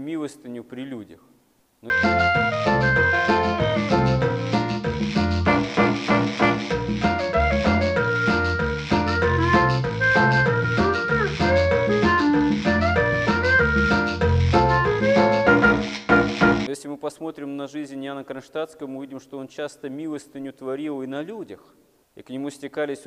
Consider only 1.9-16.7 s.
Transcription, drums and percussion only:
2.02 high conga loud
2.02 short guiro medium
2.18 short guiro medium
2.35 cowbell medium
2.35 high conga soft
2.35 low conga medium
2.35 long guiro medium
2.65 high conga medium
2.65 short guiro medium
2.80 short guiro medium
2.96 cowbell loud
2.96 high conga soft
2.96 low conga medium
2.96 long guiro medium
3.27 high conga loud
3.27 short guiro medium
3.43 high conga medium
3.43 short guiro medium
3.58 cowbell medium
3.58 high conga soft
3.58 low conga medium
3.58 long guiro medium
3.76 high conga medium
3.90 high conga medium
3.90 low conga medium
3.90 short guiro medium
4.05 short guiro medium
4.21 cowbell loud
4.21 high conga soft
4.21 low conga medium
4.21 long guiro medium
4.52 high conga loud
4.52 short guiro medium
4.68 high conga medium
4.68 short guiro medium
4.84 cowbell medium
4.84 high conga soft
4.84 low conga medium
4.84 long guiro medium
5.00 high conga medium
5.15 high conga medium
5.15 short guiro medium
5.30 short guiro medium
5.45 high conga medium
5.45 high timbale loud
5.45 long guiro medium
5.77 high conga loud
5.77 high timbale loud
5.77 long guiro loud
6.08 high conga medium
6.08 high timbale medium
6.08 long guiro loud
6.39 high conga medium
6.39 high timbale medium
6.39 long guiro medium
6.70 cowbell loud
6.70 high conga soft
6.70 long guiro medium
6.88 high conga medium
7.01 cowbell medium
7.01 high conga loud
7.01 short guiro medium
7.18 short guiro medium
7.33 cowbell medium
7.33 high conga soft
7.33 long guiro medium
7.52 high conga medium
7.64 cowbell medium
7.64 high conga medium
7.64 low timbale medium
7.64 short guiro medium
7.81 short guiro medium
7.96 cowbell loud
7.96 high conga soft
7.96 long guiro medium
8.27 cowbell medium
8.27 high conga loud
8.27 short guiro medium
8.44 short guiro medium
8.59 cowbell medium
8.59 high conga soft
8.59 long guiro medium
8.90 cowbell medium
8.90 high conga medium
8.90 low conga medium
8.90 short guiro medium
9.07 short guiro medium
9.22 cowbell loud
9.22 long guiro medium
9.53 cowbell medium
9.53 high conga loud
9.53 short guiro medium
9.69 short guiro medium
9.84 cowbell medium
9.84 high conga soft
9.84 long guiro medium
10.15 cowbell medium
10.15 high conga medium
10.15 low timbale medium
10.15 short guiro medium
10.31 short guiro medium
10.46 cowbell loud
10.46 high conga soft
10.46 long guiro medium
10.62 low conga medium
10.77 cowbell medium
10.77 high conga loud
10.77 short guiro medium
10.93 short guiro medium
11.08 cowbell medium
11.08 high conga soft
11.08 long guiro medium
11.40 cowbell medium
11.40 high conga medium
11.40 low conga medium
11.40 short guiro medium
11.56 short guiro medium
11.71 cowbell loud
11.71 high conga soft
11.71 long guiro medium
11.87 high conga medium
12.03 cowbell medium
12.03 high conga loud
12.03 short guiro medium
12.18 short guiro medium
12.33 cowbell medium
12.33 high conga soft
12.33 long guiro medium
12.50 high conga medium
12.65 cowbell medium
12.65 high conga medium
12.65 short guiro medium
12.81 short guiro medium
12.96 cowbell loud
12.96 long guiro medium
13.12 low conga medium
13.28 cowbell medium
13.28 high conga loud
13.28 short guiro medium
13.44 short guiro medium
13.59 cowbell medium
13.59 high conga soft
13.59 long guiro medium
13.76 high conga medium
13.90 cowbell medium
13.90 high conga medium
13.90 low conga medium
13.90 short guiro medium
14.06 short guiro medium
14.21 cowbell loud
14.21 high conga soft
14.21 long guiro medium
14.53 cowbell medium
14.53 high conga loud
14.53 short guiro medium
14.68 short guiro medium
14.84 cowbell medium
14.84 high conga soft
14.84 long guiro medium
15.00 high conga medium
15.16 cowbell medium
15.16 high conga medium
15.16 low timbale medium
15.16 short guiro medium
15.31 short guiro medium
15.47 high conga medium
15.47 high timbale loud
15.47 long guiro loud
15.62 high conga loud
15.62 high timbale medium
15.62 long guiro loud
16.09 high conga medium
16.09 high timbale loud
16.09 long guiro loud
16.41 high conga loud
16.41 high timbale loud
16.41 long guiro loud

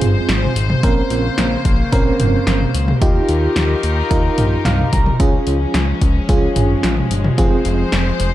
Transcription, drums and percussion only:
0.01 closed hi-hat medium
0.01 mid tom medium
0.29 snare loud
0.29 closed hi-hat medium
0.42 mid tom medium
0.56 closed hi-hat medium
0.70 mid tom medium
0.83 kick loud
0.83 closed hi-hat medium
1.10 closed hi-hat medium
1.38 snare loud
1.38 closed hi-hat medium
1.65 kick medium
1.65 closed hi-hat medium
1.92 kick medium
1.92 closed hi-hat medium
2.20 closed hi-hat medium
2.20 mid tom medium
2.47 snare loud
2.47 closed hi-hat medium
2.61 mid tom medium
2.75 closed hi-hat medium
2.88 mid tom medium
3.02 kick loud
3.02 closed hi-hat medium
3.29 closed hi-hat medium
3.56 snare loud
3.56 closed hi-hat medium
3.83 closed hi-hat medium
4.11 kick loud
4.11 closed hi-hat medium
4.38 closed hi-hat medium
4.38 mid tom medium
4.65 snare loud
4.65 closed hi-hat medium
4.65 mid tom medium
4.79 mid tom medium
4.93 kick medium
4.93 closed hi-hat medium
5.06 mid tom medium
5.20 kick loud
5.20 closed hi-hat medium
5.47 closed hi-hat medium
5.74 snare loud
5.74 closed hi-hat medium
6.01 kick medium
6.01 closed hi-hat medium
6.29 kick loud
6.29 closed hi-hat medium
6.56 closed hi-hat medium
6.56 mid tom loud
6.83 snare loud
6.83 closed hi-hat medium
6.97 mid tom medium
7.11 closed hi-hat medium
7.24 mid tom medium
7.38 kick loud
7.38 closed hi-hat medium
7.65 closed hi-hat medium
7.92 snare loud
7.92 closed hi-hat medium
8.20 closed hi-hat medium

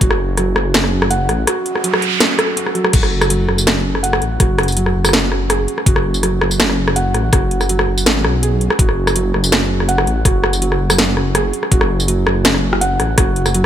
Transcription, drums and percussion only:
0.01 kick loud
0.01 closed hi-hat medium
0.11 cross-stick medium
0.37 cross-stick medium
0.37 closed hi-hat medium
0.56 cross-stick medium
0.74 snare loud
0.74 closed hi-hat medium
0.84 cross-stick medium
1.02 cross-stick medium
1.11 closed hi-hat medium
1.29 cross-stick medium
1.29 closed hi-hat soft
1.47 cross-stick medium
1.47 closed hi-hat medium
1.66 closed hi-hat soft
1.75 cross-stick medium
1.84 closed hi-hat medium
1.94 cross-stick medium
2.02 closed hi-hat soft
2.20 cross-stick medium
2.20 snare loud
2.20 closed hi-hat medium
2.39 cross-stick medium
2.39 closed hi-hat soft
2.57 closed hi-hat medium
2.66 cross-stick medium
2.75 closed hi-hat soft
2.84 cross-stick medium
2.93 kick loud
2.93 closed hi-hat medium
2.93 crash medium
3.03 cross-stick medium
3.21 cross-stick medium
3.21 tambourine soft
3.30 closed hi-hat medium
3.49 cross-stick soft
3.58 tambourine medium
3.67 cross-stick medium
3.67 snare loud
3.67 closed hi-hat medium
3.95 cross-stick soft
4.04 closed hi-hat medium
4.13 cross-stick medium
4.22 closed hi-hat soft
4.40 kick loud
4.40 cross-stick medium
4.40 closed hi-hat medium
4.58 cross-stick medium
4.58 closed hi-hat soft
4.63 closed hi-hat soft
4.68 closed hi-hat soft
4.68 tambourine soft
4.72 closed hi-hat soft
4.77 closed hi-hat medium
4.86 cross-stick medium
5.05 cross-stick medium
5.05 tambourine medium
5.09 cross-stick medium
5.13 cross-stick soft
5.13 snare loud
5.13 closed hi-hat medium
5.18 cross-stick soft
5.32 cross-stick medium
5.50 cross-stick medium
5.50 closed hi-hat medium
5.68 closed hi-hat soft
5.78 cross-stick soft
5.86 kick loud
5.86 closed hi-hat medium
5.96 cross-stick medium
6.14 tambourine soft
6.23 cross-stick soft
6.23 closed hi-hat medium
6.41 cross-stick medium
6.51 tambourine medium
6.60 snare loud
6.60 closed hi-hat medium
6.70 cross-stick soft
6.88 cross-stick medium
6.96 closed hi-hat medium
7.14 cross-stick soft
7.14 closed hi-hat soft
7.33 kick loud
7.33 cross-stick medium
7.33 closed hi-hat medium
7.51 closed hi-hat soft
7.61 cross-stick soft
7.61 tambourine soft
7.69 closed hi-hat medium
7.79 cross-stick medium
7.98 tambourine medium
8.06 cross-stick soft
8.06 snare loud
8.06 closed hi-hat medium
8.24 cross-stick medium
8.43 closed hi-hat medium
8.61 closed hi-hat soft
8.70 cross-stick medium
8.79 kick loud
8.79 closed hi-hat medium
8.89 cross-stick soft
9.07 cross-stick medium
9.07 tambourine soft
9.16 closed hi-hat medium
9.34 cross-stick soft
9.44 tambourine medium
9.52 cross-stick medium
9.52 snare loud
9.52 closed hi-hat medium
9.80 cross-stick soft
9.89 closed hi-hat medium
9.98 cross-stick medium
10.07 closed hi-hat soft
10.25 kick loud
10.25 cross-stick soft
10.25 closed hi-hat medium
10.44 cross-stick medium
10.53 closed hi-hat soft
10.53 tambourine soft
10.62 closed hi-hat medium
10.72 cross-stick soft
10.90 cross-stick medium
10.90 tambourine medium
10.98 snare loud
10.98 closed hi-hat medium
11.17 cross-stick medium
11.35 cross-stick medium
11.35 closed hi-hat medium
11.53 closed hi-hat soft
11.63 cross-stick soft
11.72 kick loud
11.72 closed hi-hat medium
11.81 cross-stick medium
12.00 tambourine soft
12.08 closed hi-hat medium
12.27 cross-stick medium
12.45 snare loud
12.45 closed hi-hat medium
12.54 cross-stick medium
12.73 cross-stick medium
12.81 closed hi-hat medium
13.00 cross-stick medium
13.00 closed hi-hat soft
13.18 kick loud
13.18 cross-stick medium
13.18 closed hi-hat medium
13.36 closed hi-hat soft
13.46 cross-stick medium
13.46 tambourine soft
13.54 closed hi-hat medium

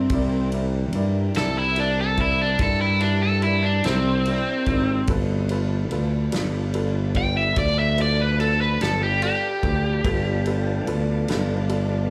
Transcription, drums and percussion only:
0.10 kick loud
0.10 ride medium
0.52 ride medium
0.93 ride medium
1.35 snare loud
1.35 ride medium
1.76 ride medium
2.17 kick medium
2.17 ride medium
2.59 kick loud
2.59 ride medium
3.00 ride medium
3.42 ride soft
3.84 snare loud
3.84 ride medium
4.25 ride medium
4.66 kick medium
4.66 ride soft
5.07 kick loud
5.07 ride medium
5.49 ride medium
5.91 ride medium
6.32 snare loud
6.32 ride medium
6.74 ride medium
7.15 kick medium
7.15 ride medium
7.56 kick loud
7.56 ride medium
7.98 ride medium
8.40 ride medium
8.81 snare loud
8.81 ride medium
9.22 ride medium
9.63 kick medium
9.63 ride medium
10.04 kick loud
10.04 ride medium
10.46 ride medium
10.87 ride medium
11.28 snare loud
11.28 ride medium
11.69 ride medium

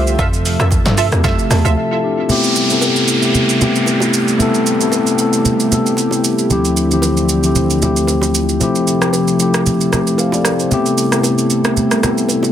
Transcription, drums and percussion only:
0.07 shaker medium
0.19 kick loud
0.19 low conga medium
0.19 shaker medium
0.33 shaker medium
0.46 open hi-hat medium
0.46 shaker medium
0.60 cross-stick loud
0.60 low bongo medium
0.60 shaker medium
0.71 kick loud
0.71 high bongo medium
0.71 shaker medium
0.86 snare medium
0.86 shaker medium
0.98 open hi-hat medium
0.98 shaker loud
1.12 cross-stick loud
1.12 shaker medium
1.24 kick loud
1.24 snare medium
1.24 low conga medium
1.24 shaker medium
1.39 shaker medium
1.51 cross-stick medium
1.51 open hi-hat medium
1.51 low bongo medium
1.51 low conga medium
1.51 shaker medium
1.65 shaker medium
2.29 low conga medium
2.29 shaker medium
2.44 shaker soft
2.56 shaker medium
2.70 shaker medium
2.81 high bongo medium
2.81 shaker medium
2.96 shaker soft
3.08 shaker medium
3.22 shaker medium
3.35 low conga medium
3.35 shaker medium
3.49 shaker medium
3.61 low bongo medium
3.61 low conga medium
3.61 shaker medium
3.76 shaker medium
3.86 high bongo medium
3.86 shaker medium
4.00 low bongo medium
4.00 shaker soft
4.14 shaker loud
4.28 shaker soft
4.40 low conga medium
4.40 shaker medium
4.54 shaker soft
4.66 shaker medium
4.81 shaker medium
4.92 high bongo medium
4.92 shaker medium
5.07 shaker medium
5.19 shaker medium
5.33 shaker soft
5.45 low conga medium
5.45 shaker medium
5.60 shaker medium
5.72 low bongo medium
5.72 low conga medium
5.72 shaker medium
5.86 shaker medium
5.97 high bongo medium
5.97 shaker medium
6.11 low bongo medium
6.11 shaker soft
6.24 shaker loud
6.39 shaker soft
6.50 low conga medium
6.50 shaker medium
6.65 shaker medium
6.77 shaker medium
6.91 shaker medium
7.02 high bongo medium
7.02 shaker medium
7.17 shaker soft
7.29 shaker medium
7.43 shaker medium
7.55 low conga medium
7.55 shaker medium
7.70 shaker medium
7.82 low bongo medium
7.82 low conga medium
7.82 shaker medium
7.97 shaker medium
8.07 high bongo medium
8.07 shaker medium
8.21 low bongo medium
8.21 shaker soft
8.35 shaker loud
8.49 shaker soft
8.61 low conga medium
8.61 shaker medium
8.75 shaker soft
8.87 shaker medium
9.02 cross-stick medium
9.02 shaker medium
9.13 high bongo medium
9.13 shaker medium
9.28 shaker soft
9.40 shaker medium
9.54 cross-stick loud
9.54 shaker medium
9.66 low conga medium
9.66 shaker medium
9.81 shaker medium
9.93 cross-stick medium
9.93 low bongo medium
9.93 low conga medium
9.93 shaker medium
10.07 high bongo soft
10.07 shaker medium
10.18 high bongo medium
10.18 shaker medium
10.32 low bongo medium
10.32 shaker soft
10.45 cross-stick medium
10.45 high bongo soft
10.45 shaker loud
10.60 shaker soft
10.71 low conga medium
10.71 shaker medium
10.86 shaker soft
10.98 shaker medium
11.12 cross-stick medium
11.12 shaker medium
11.23 high bongo medium
11.23 shaker medium
11.38 shaker soft
11.50 shaker medium
11.65 cross-stick loud
11.65 shaker medium
11.77 low conga medium
11.77 shaker medium
11.91 cross-stick medium
11.91 shaker medium
12.03 cross-stick medium
12.03 low bongo medium
12.03 low conga medium
12.03 shaker medium
12.18 shaker medium
12.29 high bongo medium
12.29 shaker medium
12.43 low bongo medium
12.43 shaker soft

